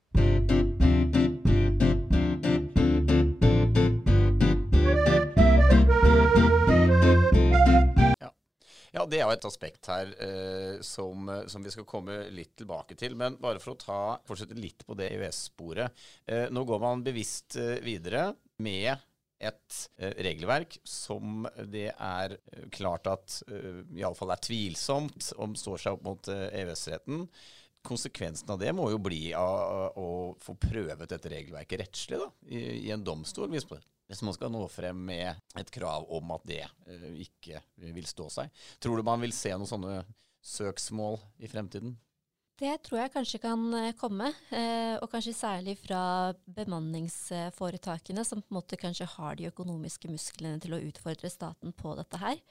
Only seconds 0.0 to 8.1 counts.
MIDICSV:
0, 0, Header, 1, 4, 480
1, 0, Start_track
1, 0, Tempo, 325910
1, 221, Time_signature, 4, 2, 24, 8
1, 11993, End_track
2, 0, Start_track
2, 0, Title_t, "Accordion"
2, 0, Program_c, 0, 21
2, 7137, Note_on_c, 0, 73, 49
2, 7251, Note_off_c, 0, 73, 0
2, 7271, Note_on_c, 0, 74, 65
2, 7702, Note_off_c, 0, 74, 0
2, 7916, Note_on_c, 0, 76, 69
2, 8182, Note_off_c, 0, 76, 0
2, 8224, Note_on_c, 0, 74, 70
2, 8387, Note_on_c, 0, 72, 67
2, 8406, Note_off_c, 0, 74, 0
2, 8518, Note_off_c, 0, 72, 0
2, 8669, Note_on_c, 0, 70, 77
2, 9848, Note_on_c, 0, 75, 75
2, 9855, Note_off_c, 0, 70, 0
2, 10106, Note_off_c, 0, 75, 0
2, 10146, Note_on_c, 0, 72, 74
2, 10752, Note_off_c, 0, 72, 0
2, 11074, Note_on_c, 0, 77, 80
2, 11517, Note_off_c, 0, 77, 0
2, 11754, Note_on_c, 0, 79, 75
2, 11993, Note_off_c, 0, 79, 0
2, 11993, End_track
3, 0, Start_track
3, 0, Title_t, "Steel-string acoustic guitar"
3, 0, Program_c, 1, 25
3, 248, Note_on_c, 1, 48, 46
3, 248, Note_on_c, 1, 53, 45
3, 251, Note_on_c, 1, 60, 48
3, 254, Note_on_c, 1, 62, 47
3, 260, Note_on_c, 1, 67, 53
3, 533, Note_off_c, 1, 53, 0
3, 534, Note_off_c, 1, 48, 0
3, 535, Note_off_c, 1, 60, 0
3, 536, Note_off_c, 1, 62, 0
3, 539, Note_off_c, 1, 67, 0
3, 719, Note_on_c, 1, 48, 70
3, 722, Note_on_c, 1, 53, 61
3, 728, Note_on_c, 1, 60, 63
3, 731, Note_on_c, 1, 62, 67
3, 736, Note_on_c, 1, 67, 67
3, 871, Note_off_c, 1, 48, 0
3, 873, Note_off_c, 1, 53, 0
3, 876, Note_off_c, 1, 60, 0
3, 877, Note_off_c, 1, 62, 0
3, 880, Note_off_c, 1, 67, 0
3, 1190, Note_on_c, 1, 48, 53
3, 1197, Note_on_c, 1, 53, 52
3, 1207, Note_on_c, 1, 67, 52
3, 1213, Note_on_c, 1, 60, 54
3, 1216, Note_on_c, 1, 62, 50
3, 1486, Note_off_c, 1, 48, 0
3, 1489, Note_off_c, 1, 53, 0
3, 1495, Note_off_c, 1, 67, 0
3, 1497, Note_off_c, 1, 60, 0
3, 1499, Note_off_c, 1, 62, 0
3, 1668, Note_on_c, 1, 48, 67
3, 1681, Note_on_c, 1, 62, 69
3, 1685, Note_on_c, 1, 53, 64
3, 1685, Note_on_c, 1, 67, 68
3, 1690, Note_on_c, 1, 60, 70
3, 1827, Note_off_c, 1, 48, 0
3, 1834, Note_off_c, 1, 62, 0
3, 1835, Note_off_c, 1, 67, 0
3, 1836, Note_off_c, 1, 53, 0
3, 1838, Note_off_c, 1, 60, 0
3, 2161, Note_on_c, 1, 60, 54
3, 2163, Note_on_c, 1, 53, 52
3, 2170, Note_on_c, 1, 48, 45
3, 2173, Note_on_c, 1, 67, 49
3, 2179, Note_on_c, 1, 62, 56
3, 2453, Note_off_c, 1, 53, 0
3, 2453, Note_off_c, 1, 60, 0
3, 2457, Note_off_c, 1, 48, 0
3, 2459, Note_off_c, 1, 67, 0
3, 2461, Note_off_c, 1, 62, 0
3, 2651, Note_on_c, 1, 48, 67
3, 2657, Note_on_c, 1, 53, 70
3, 2663, Note_on_c, 1, 60, 68
3, 2670, Note_on_c, 1, 62, 73
3, 2677, Note_on_c, 1, 67, 71
3, 2800, Note_off_c, 1, 48, 0
3, 2803, Note_off_c, 1, 53, 0
3, 2806, Note_off_c, 1, 60, 0
3, 2809, Note_off_c, 1, 62, 0
3, 2813, Note_off_c, 1, 67, 0
3, 3127, Note_on_c, 1, 48, 49
3, 3132, Note_on_c, 1, 60, 50
3, 3136, Note_on_c, 1, 53, 51
3, 3136, Note_on_c, 1, 62, 54
3, 3146, Note_on_c, 1, 67, 51
3, 3416, Note_off_c, 1, 48, 0
3, 3419, Note_off_c, 1, 60, 0
3, 3421, Note_off_c, 1, 53, 0
3, 3421, Note_off_c, 1, 62, 0
3, 3426, Note_off_c, 1, 67, 0
3, 3582, Note_on_c, 1, 48, 71
3, 3589, Note_on_c, 1, 53, 66
3, 3591, Note_on_c, 1, 60, 68
3, 3602, Note_on_c, 1, 62, 75
3, 3613, Note_on_c, 1, 67, 74
3, 3746, Note_off_c, 1, 48, 0
3, 3749, Note_off_c, 1, 53, 0
3, 3750, Note_off_c, 1, 60, 0
3, 3756, Note_off_c, 1, 62, 0
3, 3761, Note_off_c, 1, 67, 0
3, 4071, Note_on_c, 1, 50, 50
3, 4074, Note_on_c, 1, 53, 50
3, 4076, Note_on_c, 1, 60, 52
3, 4076, Note_on_c, 1, 62, 56
3, 4076, Note_on_c, 1, 69, 57
3, 4369, Note_off_c, 1, 50, 0
3, 4370, Note_off_c, 1, 53, 0
3, 4371, Note_off_c, 1, 60, 0
3, 4371, Note_off_c, 1, 62, 0
3, 4372, Note_off_c, 1, 69, 0
3, 4538, Note_on_c, 1, 50, 69
3, 4545, Note_on_c, 1, 60, 67
3, 4546, Note_on_c, 1, 53, 72
3, 4553, Note_on_c, 1, 69, 70
3, 4554, Note_on_c, 1, 62, 78
3, 4704, Note_off_c, 1, 50, 0
3, 4708, Note_off_c, 1, 53, 0
3, 4708, Note_off_c, 1, 60, 0
3, 4712, Note_off_c, 1, 62, 0
3, 4712, Note_off_c, 1, 69, 0
3, 5034, Note_on_c, 1, 50, 54
3, 5036, Note_on_c, 1, 53, 57
3, 5042, Note_on_c, 1, 60, 52
3, 5045, Note_on_c, 1, 62, 58
3, 5046, Note_on_c, 1, 69, 57
3, 5331, Note_off_c, 1, 50, 0
3, 5331, Note_off_c, 1, 53, 0
3, 5334, Note_off_c, 1, 60, 0
3, 5336, Note_off_c, 1, 62, 0
3, 5337, Note_off_c, 1, 69, 0
3, 5522, Note_on_c, 1, 53, 64
3, 5526, Note_on_c, 1, 50, 67
3, 5534, Note_on_c, 1, 62, 70
3, 5535, Note_on_c, 1, 60, 70
3, 5537, Note_on_c, 1, 69, 82
3, 5676, Note_off_c, 1, 53, 0
3, 5678, Note_off_c, 1, 50, 0
3, 5682, Note_off_c, 1, 62, 0
3, 5683, Note_off_c, 1, 60, 0
3, 5684, Note_off_c, 1, 69, 0
3, 5991, Note_on_c, 1, 50, 49
3, 5994, Note_on_c, 1, 53, 50
3, 5999, Note_on_c, 1, 62, 50
3, 6003, Note_on_c, 1, 59, 50
3, 6007, Note_on_c, 1, 67, 51
3, 6289, Note_off_c, 1, 50, 0
3, 6291, Note_off_c, 1, 53, 0
3, 6293, Note_off_c, 1, 62, 0
3, 6295, Note_off_c, 1, 59, 0
3, 6297, Note_off_c, 1, 67, 0
3, 6487, Note_on_c, 1, 50, 68
3, 6488, Note_on_c, 1, 53, 67
3, 6492, Note_on_c, 1, 62, 65
3, 6498, Note_on_c, 1, 67, 77
3, 6499, Note_on_c, 1, 59, 73
3, 6639, Note_off_c, 1, 50, 0
3, 6639, Note_off_c, 1, 53, 0
3, 6641, Note_off_c, 1, 62, 0
3, 6644, Note_off_c, 1, 67, 0
3, 6645, Note_off_c, 1, 59, 0
3, 6963, Note_on_c, 1, 50, 49
3, 6969, Note_on_c, 1, 59, 52
3, 6972, Note_on_c, 1, 53, 53
3, 6974, Note_on_c, 1, 62, 55
3, 6976, Note_on_c, 1, 67, 59
3, 7255, Note_off_c, 1, 50, 0
3, 7258, Note_off_c, 1, 59, 0
3, 7259, Note_off_c, 1, 53, 0
3, 7260, Note_off_c, 1, 62, 0
3, 7261, Note_off_c, 1, 67, 0
3, 7447, Note_on_c, 1, 50, 67
3, 7453, Note_on_c, 1, 53, 65
3, 7456, Note_on_c, 1, 67, 72
3, 7459, Note_on_c, 1, 59, 64
3, 7460, Note_on_c, 1, 62, 69
3, 7598, Note_off_c, 1, 50, 0
3, 7602, Note_off_c, 1, 53, 0
3, 7603, Note_off_c, 1, 67, 0
3, 7605, Note_off_c, 1, 59, 0
3, 7605, Note_off_c, 1, 62, 0
3, 7919, Note_on_c, 1, 48, 47
3, 7919, Note_on_c, 1, 55, 54
3, 7925, Note_on_c, 1, 58, 59
3, 7929, Note_on_c, 1, 64, 55
3, 7930, Note_on_c, 1, 67, 58
3, 8212, Note_off_c, 1, 48, 0
3, 8212, Note_off_c, 1, 55, 0
3, 8215, Note_off_c, 1, 58, 0
3, 8217, Note_off_c, 1, 64, 0
3, 8217, Note_off_c, 1, 67, 0
3, 8396, Note_on_c, 1, 48, 76
3, 8403, Note_on_c, 1, 55, 72
3, 8409, Note_on_c, 1, 64, 75
3, 8411, Note_on_c, 1, 58, 70
3, 8414, Note_on_c, 1, 67, 76
3, 8552, Note_off_c, 1, 48, 0
3, 8555, Note_off_c, 1, 55, 0
3, 8559, Note_off_c, 1, 58, 0
3, 8559, Note_off_c, 1, 64, 0
3, 8561, Note_off_c, 1, 67, 0
3, 8898, Note_on_c, 1, 48, 57
3, 8903, Note_on_c, 1, 55, 56
3, 8914, Note_on_c, 1, 64, 65
3, 8914, Note_on_c, 1, 67, 63
3, 8916, Note_on_c, 1, 58, 59
3, 9180, Note_off_c, 1, 48, 0
3, 9183, Note_off_c, 1, 55, 0
3, 9188, Note_off_c, 1, 64, 0
3, 9188, Note_off_c, 1, 67, 0
3, 9189, Note_off_c, 1, 58, 0
3, 9358, Note_on_c, 1, 48, 70
3, 9365, Note_on_c, 1, 58, 80
3, 9371, Note_on_c, 1, 55, 78
3, 9381, Note_on_c, 1, 64, 73
3, 9384, Note_on_c, 1, 67, 78
3, 9512, Note_off_c, 1, 48, 0
3, 9515, Note_off_c, 1, 58, 0
3, 9518, Note_off_c, 1, 55, 0
3, 9523, Note_off_c, 1, 64, 0
3, 9525, Note_off_c, 1, 67, 0
3, 9828, Note_on_c, 1, 53, 58
3, 9841, Note_on_c, 1, 60, 58
3, 9844, Note_on_c, 1, 63, 57
3, 9848, Note_on_c, 1, 69, 64
3, 10124, Note_off_c, 1, 53, 0
3, 10130, Note_off_c, 1, 60, 0
3, 10132, Note_off_c, 1, 63, 0
3, 10134, Note_off_c, 1, 69, 0
3, 10334, Note_on_c, 1, 53, 73
3, 10341, Note_on_c, 1, 60, 79
3, 10346, Note_on_c, 1, 63, 81
3, 10351, Note_on_c, 1, 69, 85
3, 10478, Note_off_c, 1, 53, 0
3, 10482, Note_off_c, 1, 60, 0
3, 10484, Note_off_c, 1, 63, 0
3, 10487, Note_off_c, 1, 69, 0
3, 10808, Note_on_c, 1, 53, 57
3, 10817, Note_on_c, 1, 60, 60
3, 10817, Note_on_c, 1, 69, 62
3, 10824, Note_on_c, 1, 63, 57
3, 11093, Note_off_c, 1, 53, 0
3, 11097, Note_off_c, 1, 60, 0
3, 11097, Note_off_c, 1, 69, 0
3, 11100, Note_off_c, 1, 63, 0
3, 11276, Note_on_c, 1, 53, 76
3, 11283, Note_on_c, 1, 60, 81
3, 11285, Note_on_c, 1, 69, 79
3, 11290, Note_on_c, 1, 63, 79
3, 11428, Note_off_c, 1, 53, 0
3, 11431, Note_off_c, 1, 60, 0
3, 11433, Note_off_c, 1, 69, 0
3, 11435, Note_off_c, 1, 63, 0
3, 11749, Note_on_c, 1, 48, 55
3, 11753, Note_on_c, 1, 55, 57
3, 11767, Note_on_c, 1, 64, 55
3, 11772, Note_on_c, 1, 58, 57
3, 11774, Note_on_c, 1, 67, 61
3, 11993, Note_off_c, 1, 48, 0
3, 11993, Note_off_c, 1, 55, 0
3, 11993, Note_off_c, 1, 58, 0
3, 11993, Note_off_c, 1, 64, 0
3, 11993, Note_off_c, 1, 67, 0
3, 11993, End_track
4, 0, Start_track
4, 0, Title_t, "Upright bass"
4, 0, Program_c, 2, 32
4, 214, Note_on_c, 2, 31, 64
4, 987, Note_off_c, 2, 31, 0
4, 1174, Note_on_c, 2, 38, 57
4, 1948, Note_off_c, 2, 38, 0
4, 2138, Note_on_c, 2, 31, 70
4, 2911, Note_off_c, 2, 31, 0
4, 3099, Note_on_c, 2, 38, 61
4, 3872, Note_off_c, 2, 38, 0
4, 4060, Note_on_c, 2, 38, 73
4, 4832, Note_off_c, 2, 38, 0
4, 5029, Note_on_c, 2, 33, 63
4, 5798, Note_off_c, 2, 33, 0
4, 5981, Note_on_c, 2, 31, 68
4, 6752, Note_off_c, 2, 31, 0
4, 6954, Note_on_c, 2, 38, 60
4, 7720, Note_off_c, 2, 38, 0
4, 7904, Note_on_c, 2, 36, 75
4, 8672, Note_off_c, 2, 36, 0
4, 8871, Note_on_c, 2, 38, 71
4, 9277, Note_off_c, 2, 38, 0
4, 9346, Note_on_c, 2, 40, 66
4, 9753, Note_off_c, 2, 40, 0
4, 9826, Note_on_c, 2, 41, 76
4, 10591, Note_off_c, 2, 41, 0
4, 10782, Note_on_c, 2, 36, 72
4, 11548, Note_off_c, 2, 36, 0
4, 11729, Note_on_c, 2, 36, 77
4, 11993, Note_off_c, 2, 36, 0
4, 11993, End_track
0, 0, End_of_file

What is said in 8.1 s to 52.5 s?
Ja. Ja, det er jo et aspekt her eh, som, som, vi skal komme litt tilbake til. Men bare for å ta, fortsette litt på det EØS-sporet. Eh, nå går man bevisst eh, videre med et eh, regelverk som det er klart at uh, iallfall er tvilsomt om står seg opp mot EØS-retten. konsekvensen av det må jo bli å få prøvet dette regelverket rettslig da, i, en domstol. Hvis, hvis, man skal nå frem med et krav om at det ikke vil stå seg. Tror du man vil se noen sånne søksmål i fremtiden? Det tror jeg kanskje kan eh, komme, eh, og kanskje særlig fra bemanningsforetakene, som på en måte kanskje har de økonomiske musklene til å utfordre staten på dette her.